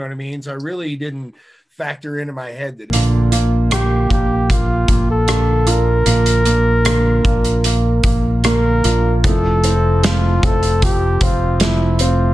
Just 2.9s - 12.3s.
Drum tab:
HH |x-x-x-x-x-x-x-x-|xxx-x-xxx-x-x-x-|x-x-x-xxx-x-x-x-|
SD |----r-------r---|----r-------r---|----o-------o---|
BD |------o-o-o-----|------o---o-----|o-----o-o-o-----|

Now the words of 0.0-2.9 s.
what I mean? So I really didn't factor into my head that